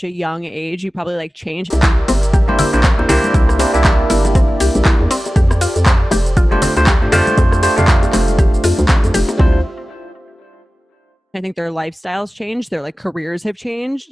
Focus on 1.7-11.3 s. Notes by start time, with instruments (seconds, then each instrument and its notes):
Already playing: analog synth pad G4 A#4 D5 E5
1.73 fm bass C2, closed hi-hat, high bongo, shaker
1.83 synth arpeggio sound E4, kick, clap, closed hi-hat, shaker
2.08 fm bass G1, synth arpeggio sound C4, open hi-hat, ride, high bongo, shaker
2.23 closed hi-hat, shaker
2.33 synth arpeggio sound G4, kick, closed hi-hat, high bongo, shaker
2.48 tine electric piano A#3 D4 E4 G4 C5, high conga
2.59 synth arpeggio sound E4, open hi-hat, ride, low conga, shaker
2.73 fm bass A#1, tine electric piano A#3 D4 E4 G4 C5, closed hi-hat, high bongo, shaker
2.83 synth arpeggio sound C4, kick, clap, closed hi-hat, high conga, shaker
2.98 fm bass E2, tine electric piano A#3 D4 E4 G4 C5, high bongo
3.08 fm bass C2, tine electric piano A#3 D4 E4 G4 C5, synth arpeggio sound G4, open hi-hat, ride, low conga, shaker
3.24 closed hi-hat, high conga, shaker
3.34 fm bass C2, synth arpeggio sound E4, kick, closed hi-hat, high bongo, shaker
3.49 cross-stick, shaker
3.59 tine electric piano A#3 D4 E4 G4 C5, synth arpeggio sound C4, open hi-hat, ride, high bongo, shaker
3.73 fm bass C2, tine electric piano A#3 D4 E4 G4 E5, closed hi-hat, shaker
3.84 synth arpeggio sound G4, kick, clap, closed hi-hat, shaker
3.99 high bongo
4.10 fm bass G1, synth arpeggio sound E4, open hi-hat, ride, shaker
4.25 closed hi-hat, high bongo, high conga, shaker
4.35 synth arpeggio sound C4, kick, closed hi-hat, shaker
4.60 fm bass C2, synth arpeggio sound G4, open hi-hat, ride, high bongo, shaker
4.75 fm bass A#1, closed hi-hat, high conga, shaker
4.85 synth arpeggio sound E4, kick, clap, closed hi-hat, high bongo, shaker
5.00 fm bass E2, high conga
5.11 synth arpeggio sound C4, analog synth pad A4 C5, open hi-hat, ride, shaker
5.26 closed hi-hat, high bongo, shaker
5.36 fm bass F2, synth arpeggio sound G4, kick, closed hi-hat, shaker
5.51 cross-stick, high bongo, shaker
5.61 synth arpeggio sound F4, open hi-hat, ride, shaker
5.76 fm bass F2, closed hi-hat, shaker
5.86 synth arpeggio sound C4, kick, clap, closed hi-hat, high bongo, shaker
6.11 fm bass F1, synth arpeggio sound G4, open hi-hat, ride, high bongo, shaker
6.26 closed hi-hat, shaker
6.37 synth arpeggio sound F4, kick, closed hi-hat, shaker
6.51 tine electric piano A3 D4 F4 G4 C5, high bongo, high conga
6.62 synth arpeggio sound C4, open hi-hat, ride, low conga, shaker
6.76 fm bass D2, tine electric piano A3 D4 F4 G4 C5, closed hi-hat, high bongo, shaker
6.87 synth arpeggio sound G4, kick, clap, closed hi-hat, high conga, shaker
7.01 fm bass A2, tine electric piano A3 D4 F4 G4 C5
7.12 fm bass F2, tine electric piano A3 D4 F4 G4 C5, synth arpeggio sound F4, open hi-hat, ride, high bongo, low conga, shaker
7.27 closed hi-hat, high conga, shaker
7.38 fm bass F2, synth arpeggio sound C4, kick, closed hi-hat, high bongo, shaker
7.52 cross-stick, shaker
7.62 tine electric piano A3 D4 F4 G4 C5, synth arpeggio sound G4, open hi-hat, ride, shaker
7.76 fm bass F2, tine electric piano A3 D4 F4 G4 F5, closed hi-hat, high bongo, low conga, shaker
7.88 synth arpeggio sound F4, kick, clap, closed hi-hat, shaker
8.03 closed hi-hat, high bongo, shaker
8.13 fm bass F1, synth arpeggio sound C4, cross-stick, clap, open hi-hat, ride, shaker
8.28 closed hi-hat, high conga, shaker
8.38 synth arpeggio sound G4, kick, closed hi-hat, high bongo, shaker
8.54 shaker
8.64 fm bass F2, synth arpeggio sound F4, open hi-hat, ride, high bongo, shaker
8.78 fm bass D2, closed hi-hat, high conga, shaker
8.88 synth arpeggio sound C4, kick, clap, closed hi-hat, shaker
9.04 fm bass F2, closed hi-hat, high bongo, high conga, shaker
9.14 fm bass F1, synth arpeggio sound G4, open hi-hat, ride, shaker
9.29 closed hi-hat, high bongo, shaker
9.38 fm bass D2, tine electric piano G3 D4 E4 F4 C5, synth arpeggio sound C4, analog synth pad F4 G4 C5 E5, kick